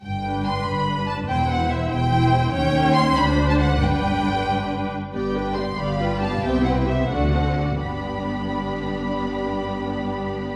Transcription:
<<
  \new Staff \with { instrumentName = "Violin section" } { \time 6/8 \key g \major \tempo 4. = 91 g''4 c'''8 b''4 a''8 | g''8 fis''8 e''8 g''4. | g''4 c'''8 b''8. a''16 fis''8 | g''2~ g''8 r8 |
g''4 c'''8 b''4 a''8 | g''8 fis''8 e''8 fis''4. | b''2.~ | b''2. | }
  \new Staff \with { instrumentName = "Violin section" } { \time 6/8 \key g \major g''4 c'''8 b''4 a''8 | g''8 fis''8 e''8 g''4. | g''4 c'''8 b''8. a''16 fis''8 | g''2~ g''8 r8 |
d''8 <b' g''>8 d''8 <d'' f''>8 <b' g''>8 <d'' f''>8 | <c'' e''>8 <b' g''>8 <c'' e''>8 <fis' d''>8 <a' c''>8 <fis' d''>8 | <g' d''>2.~ | <g' d''>2. | }
  \new Staff \with { instrumentName = "Viola section" } { \time 6/8 \key g \major r8 <d' b'>4. <d' b'>4 | <e' c''>8 <e' c''>4. <e' c''>4 | <des' des''>4. <d' c''>4. | <d' b'>2~ <d' b'>8 r8 |
<b g'>8 <d' b'>8 <b g'>8 <b g'>8 <d' f'>8 <b g'>8 | <b g'>8 <c' e'>8 <b g'>8 <a d'>8 <c' fis'>8 <a d'>8 | <b d'>2.~ | <b d'>2. | }
  \new Staff \with { instrumentName = "Cello section" } { \clef bass \time 6/8 \key g \major g,4. g,4. | e,4. e,4. | ees,4. d,4. | g,2~ g,8 r8 |
g,4. g,4. | c4. d4. | g,2.~ | g,2. | }
  \new Staff \with { instrumentName = "Double bass section" } { \clef bass \time 6/8 \key g \major g,,4. g,,4. | e,,4. e,,4. | ees,4. d,4. | g,,2~ g,,8 r8 |
g,,4. g,,4. | c,4. d,4. | g,,2.~ | g,,2. | }
>>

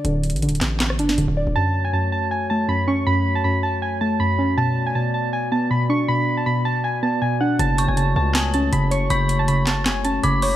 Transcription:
<<
  \new Staff \with { instrumentName = "Synth bell" } { \time 4/4 \key fis \minor \tempo 4 = 159 r1 | r1 | r1 | r1 |
r1 | r8 cis'''4. a''2 | cis'''2. d'''8 cis'''8 | }
  \new Staff \with { instrumentName = "Synth keys" } { \time 4/4 \key fis \minor r1 | a''8. gis''16 a''8 a''8 gis''8 a''8 b''8 cis'''8 | b''8. a''16 b''8 a''8 gis''8 a''8 b''4 | a''8. gis''16 a''8 a''8 gis''8 a''8 b''8 cis'''8 |
b''8. a''16 b''8 a''8 gis''8 a''8 gis''8 fis''8 | a''8. gis''16 a''8 a''8 gis''8 a''8 b''8 cis'''8 | b''8. a''16 b''8 a''8 gis''8 a''8 b''4 | }
  \new Staff \with { instrumentName = "Glass harmonica" } { \time 4/4 \key fis \minor << { r1 | <a cis''>1~ | <a cis''>1 | <b d''>1~ |
<b d''>1 | <a cis''>1~ | <a cis''>1 | } \\ { r1 | fis'1~ | fis'1~ | fis'1~ |
fis'1~ | fis'1~ | fis'1 | } >> }
  \new Staff \with { instrumentName = "Synth pluck" } { \clef bass \time 4/4 \key fis \minor <d d' d''>4 d4. d'8 d8 d''8 | fis,4 fis,4. a8 fis,8 cis'8 | fis,4 fis,4. a8 fis,8 cis'8 | b,4 b,4. b8 b,8 d'8 |
b,4 b,4. b8 b,8 d'8 | cis4 cis4. cis'8 cis8 cis''8 | cis4 cis4. cis'8 cis8 cis''8 | }
  \new Staff \with { instrumentName = "808-style bass" } { \clef bass \time 4/4 \key fis \minor d,,8. a,,16. d,,16. a,,4 fis,,8 d,,16 d,,8 d,,16 | r1 | r1 | r1 |
r1 | fis,,8. fis,,8. cis,4. fis,,4 | fis,,2. fis,,4 | }
  \new DrumStaff \with { instrumentName = "Drums" } \drummode { \time 4/4 \tuplet 3/2 { hh16 r16 r16 hh16 hh16 hh16 hh16 hh16 hh16 <hc hh sn>16 r16 r16 } <hc hh sn>16 ss16 hh16 sn16 hh4 | r4 r4 r4 r4 | r4 r4 r4 r4 | r4 r4 r4 r4 |
r4 r4 r4 r4 | hh8 hh8 hh4 <hc hh sn>8 hh8 hh8 hh8 | hh8 hh8 hh8 <hc hh sn>8 <hc hh sn>8 hh8 hh8 hho8 | }
>>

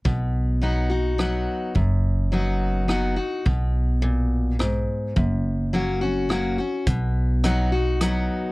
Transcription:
<<
  \new Staff \with { instrumentName = "Steel-string acoustic guitar" } { \time 3/4 \key b \major \tempo 4 = 106 << { r4 <fis b dis' fis'>8 <dis' fis'>8 <fis b dis' fis'>4 | r4 <fis b dis' fis'>4 <fis b dis' fis'>8 <dis' fis'>8 | r2. | r4 <fis ais cis' fis'>8 <cis' fis'>8 <fis ais cis' fis'>8 <cis' fis'>8 |
r4 <fis b dis' fis'>8 <dis' fis'>8 <fis b dis' fis'>4 | } \\ { b,2 r4 | fis,2 r4 | b,4 ais,4 gis,4 | fis,2 r4 |
b,2 r4 | } >> }
  \new Staff \with { instrumentName = "Upright bass" } { \clef bass \time 3/4 \key b \major b,,2. | fis,,2. | b,,2. | fis,,2. |
b,,2. | }
  \new DrumStaff \with { instrumentName = "Drums" } \drummode { \time 3/4 bd4 r4 ss4 | bd4 r4 ss4 | bd4 r4 ss4 | bd4 r4 ss4 |
<hh bd>4 <hh ss>4 <hh ss>4 | }
>>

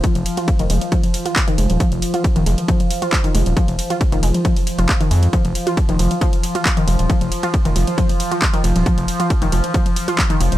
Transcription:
<<
  \new Staff \with { instrumentName = "Synth arpeggio sound" } { \clef bass \time 4/4 \key f \minor \tempo 4 = 136 f16 r8 f'16 r16 ees16 aes16 r16 f16 r8 f'16 r16 ees16 aes16 r16 | f16 r8 f'16 r16 ees16 aes16 r16 f16 r8 f'16 r16 ees16 aes16 r16 | f16 r8 f'16 r16 ees16 aes16 r16 f16 r8 f'16 r16 ees16 aes16 r16 | f16 r8 f'16 r16 ees16 f16 r16 f16 r8 f'16 r16 ees16 f16 r16 |
f16 r8 f'16 r16 ees16 f16 r16 f16 r8 f'16 r16 ees16 f16 r16 | f16 r8 f'16 r16 ees16 f16 r16 f16 r8 f'16 r16 ees16 f16 r16 | }
  \new Staff \with { instrumentName = "Synth drone" } { \clef bass \time 4/4 \key f \minor f1~ | f1~ | f1~ | f1~ |
f1~ | f1 | }
  \new Staff \with { instrumentName = "Analog synth bass" } { \clef bass \time 4/4 \key f \minor r16 f,,16 r8. f,,16 f,,16 r4. r16 f,,16 ees,,16 | r16 f,,16 r8. f,,16 f,,16 r4. r16 f,,16 ees,,16 | r16 f,,16 r8. f,,16 f,,16 r4 f,,16 r8 f,8 | r16 f,,16 r8. f,,16 f,,16 r4. r16 f,,16 ees,,16 |
r16 f,,16 r8. f,,16 f,,16 r4. r16 f,,16 ees,,16 | r16 f,,16 r8. f,,16 f,,16 r4. r16 f,,16 ees,,16 | }
  \new DrumStaff \with { instrumentName = "Drums" } \drummode { \time 4/4 <hh bd cymr>16 <hh cymr toml>16 <hho cymr>16 <hh cymr toml>16 <hh bd cymr>16 <hh cymr toml>16 <hho cymr>16 <hh cymr toml>16 <hh bd cymr>16 <hho cymr toml>16 <hho cymr>16 <hh cymr toml>16 <hc hh bd cymr>16 <hh cymr toml>16 <hho cymr>16 <hh cymr toml>16 | <hh bd cymr>16 <hh cymr toml>16 <hho cymr>16 <hh cymr toml>16 <hh bd cymr>16 <hh cymr toml>16 <hho cymr>16 <hh cymr toml>16 <hh bd cymr>16 <hh cymr toml>16 <hho cymr>16 <hh cymr toml>16 <hc hh bd cymr>16 <hh cymr toml>16 <hho cymr>16 <hh cymr toml>16 | <hh bd cymr>16 <hh cymr toml>16 <hho cymr>16 <hh cymr toml>16 <hh bd cymr>16 <hh cymr toml>16 <hho cymr>16 <hh cymr toml>16 <hh bd cymr>16 <hho cymr toml>16 <hho cymr>16 <hh cymr toml>16 <hc hh bd cymr>16 <hh cymr toml>16 <hho cymr>16 <hh cymr toml>16 | <hh bd cymr>16 <hh cymr toml>16 <hho cymr>16 <hh cymr toml>16 <hh bd cymr>16 <hh cymr toml>16 <hho cymr>16 <hh cymr toml>16 <hh bd cymr>16 <hh cymr toml>16 <hho cymr>16 <hh cymr toml>16 <hc hh bd cymr>16 <hh cymr toml>16 <hho cymr>16 <hh cymr toml>16 |
<hh bd cymr>16 <hh cymr toml>16 <hho cymr>16 <hh cymr toml>16 <hh bd cymr>16 <hh cymr toml>16 <hho cymr>16 <hh cymr toml>16 <hh bd cymr>16 <hho cymr toml>16 <hho cymr>16 <hh cymr toml>16 <hc hh bd cymr>16 <hh cymr toml>16 <hho cymr>16 <hh cymr toml>16 | <hh bd cymr>16 <hh cymr toml>16 <hho cymr>16 <hh cymr toml>16 <hh bd cymr>16 <hh cymr toml>16 <hho cymr>16 <hh cymr toml>16 <hh bd cymr>16 <hh cymr toml>16 <hho cymr>16 <hh cymr toml>16 <hc hh bd cymr>16 <hh cymr toml>16 <hho cymr>16 <hh cymr toml>16 | }
>>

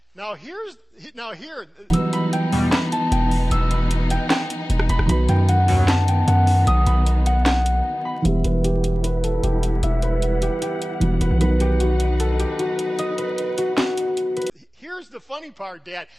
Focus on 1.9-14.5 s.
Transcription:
<<
  \new Staff \with { instrumentName = "Harp" } { \time 4/4 \key e \minor \tempo 4 = 152 e'''8 b''8 g''4 b''8 a''8 g''8 r8 | e'''8 b''8 r8 g''8 g''4. b''8 | b''8 g''8 fis''4 a''8 g''8 fis''8 r8 | dis'''8 b''8 r8 fis''8 fis''4. b''8 |
e''8 b'8 g'4 b'8 a'8 g'8 r8 | e''8 b'8 r8 g'8 g'4. b'8 | b'8 g'8 fis'4 a'8 g'8 fis'8 r8 | dis''8 b'8 r8 fis'8 fis'4. b'8 | }
  \new Staff \with { instrumentName = "String section" } { \time 4/4 \key e \minor << { dis'1~ | dis'1~ | dis'1~ | dis'1 |
fis''1~ | fis''1~ | fis''1~ | fis''1 | } \\ { <e b>1~ | <e b>1 | <dis b>1~ | <dis b>1 |
<g e'>1~ | <g e'>1 | <dis' b'>1~ | <dis' b'>1 | } >> }
  \new Staff \with { instrumentName = "Felt piano" } { \time 4/4 \key e \minor <e fis g b b'>1~ | <e fis g b b'>1 | <dis fis b fis' b'>1~ | <dis fis b fis' b'>1 |
<e g b g'>1~ | <e g b g'>2. <e g b fis'>4 | <dis fis b fis'>1~ | <dis fis b fis'>1 | }
  \new Staff \with { instrumentName = "Analog polysynth" } { \clef bass \time 4/4 \key e \minor r4. <e, b, g>8 r2 | r1 | r4. <dis, b, fis>8 r2 | r1 |
r1 | r1 | r1 | r1 | }
  \new Staff \with { instrumentName = "808-style bass" } { \clef bass \time 4/4 \key e \minor r2. e,,4 | e,,4.~ e,,16 r4 r16 e,,8 e,,16 e,,16 | b,,8 fis,2~ fis,8 fis,4 | b,,8 b,,2~ b,,8 r4 |
e,,8 e,,2~ e,,8 e,,4 | e,,4.~ e,,16 r4 r16 e,,8 e,,16 b,,16~ | b,,2~ b,,8. r4 r16 | r1 | }
  \new DrumStaff \with { instrumentName = "Drums" } \drummode { \time 4/4 hh8 hh8 hh8 hho8 <hc hh sn>8 hh8 hh8 hho8 | hh8 hh8 hh8 hh8 <hc hh sn>8 hh8 hh16 ss16 hh16 ss16 | hh8 hh8 hh8 hho8 <hc hh sn>8 hh8 hh8 hho8 | hh8 hh8 hh8 hh8 <hc hh sn>8 hh8 r4 |
hh8 hh8 hh8 hh8 hh8 hh8 hh8 hh8 | hh8 hh8 hh8 hh8 hh8 hh8 hh8 hh8 | hh8 hh8 hh8 hh8 hh8 hh8 hh8 hh8 | hh8 hh8 hh8 hh8 <hc hh sn>8 hh8 hh8 hh32 hh32 hh16 | }
>>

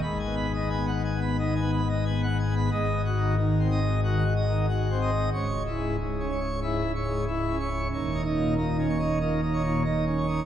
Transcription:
<<
  \new Staff \with { instrumentName = "Pipe organ" } { \time 4/4 \key gis \minor \tempo 4 = 92 b''16 gis''16 b''16 dis''16 gis''16 fis''16 gis''16 b''16 dis''16 gis''16 b''16 dis''16 gis''16 fis''16 gis''16 b''16 | dis''8 fis'8 dis8 dis''8 fis'8 dis''8 fis'8 dis''8 | cis''8 e'8 gis,8 cis''8 e'8 cis''8 e'8 cis''8 | cis''8 dis'8 ais,8 cis''8 dis'8 cis''8 dis'8 cis''8 | }
  \new Staff \with { instrumentName = "Pipe organ" } { \clef bass \time 4/4 \key gis \minor << { \tuplet 3/2 { gis,8 b8 r8 b8 r8 b8 dis8 b8 r8 b8 r8 b8 } | \tuplet 3/2 { gis,4 dis8 r8 bis8 r8 dis8 r8 dis8 r8 bis8 r8 } | \tuplet 3/2 { cis,4 gis,8 r8 cis'8 r8 gis,8 r8 gis,8 r8 cis'8 r8 } | \tuplet 3/2 { dis,8 dis'8 ais,8 dis'8 cis'8 dis'8 ais,8 dis'8 ais,8 r8 cis'8 dis'8 } | } \\ { gis,,1 | gis,,1 | cis,,1 | dis,,1 | } >> }
>>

